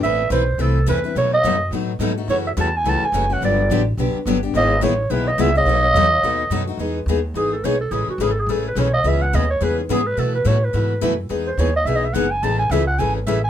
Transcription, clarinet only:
X:1
M:4/4
L:1/8
Q:"Swing" 1/4=213
K:E
V:1 name="Clarinet"
e2 =c2 A2 B2 | c d3 z4 | c e a g a g2 f | =d3 z4 z |
d2 c2 B d e d- | d6- d z | z4 G A c A | G F (3G A G A B c d |
e f d c B D G B | A B c B3 z2 | z =c ^c d (3e d e f g | a g e f g B e g |]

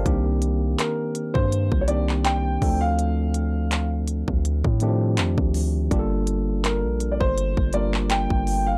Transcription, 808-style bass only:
X:1
M:4/4
L:1/16
Q:"Swing 16ths" 1/4=82
K:Gm
V:1 name="808-style bass" clef=bass
C,,4 z3 G,,2 C,,4- C,, D,,2- | D,,6- D,, D,,2 A,,3 F,, D,,3 | G,,,4- G,,, B,,,2 G,,,2 G,,,4 G,,,3 |]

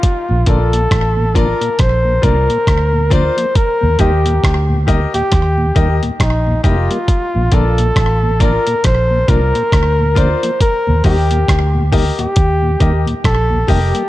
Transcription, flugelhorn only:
X:1
M:4/4
L:1/16
Q:"Swing 16ths" 1/4=68
K:Bb
V:1 name="Flugelhorn"
F2 A4 B2 c2 B4 c2 | B2 G4 z G4 z E2 F2- | F2 A4 B2 c2 B4 c2 | B2 G4 z G4 z A2 G2 |]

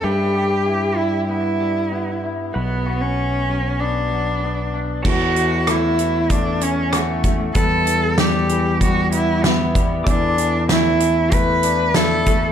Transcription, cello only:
X:1
M:4/4
L:1/16
Q:1/4=96
K:Edor
V:1 name="Cello"
G6 E2 E6 z2 | B,3 C4- C D6 z2 | F4 E4 D2 C2 A,3 z | A4 G4 F2 E2 B,3 z |
D4 E4 B4 A3 z |]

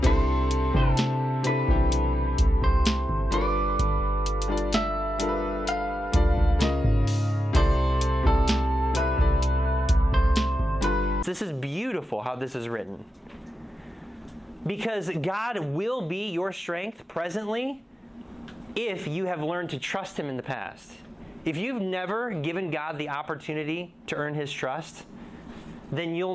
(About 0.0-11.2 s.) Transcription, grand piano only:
X:1
M:4/4
L:1/16
Q:1/4=64
K:C
V:1 name="Grand piano"
[C,CDEA]3 [C,CDEG]3 [C,CDEA] [E,CDEG]6- [E,CDEG] [G,DFA_B=B]2- | [G,DFA_B=B]2 z [G,DFAd]3 [G,DFA_B=B]4 [G,DFAd]2 [_D,_DF_B_e]4 | [C,CEAd]3 [C,CEAd]3 [C,CEAe] [C,CEAd]6- [C,CEAd] [G,DFAB]2 |]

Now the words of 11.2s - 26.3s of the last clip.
This is beautiful how this is written. Because God will be your strength presently if you have learned to trust Him in the past. If you've never given God the opportunity to earn His trust, then you'll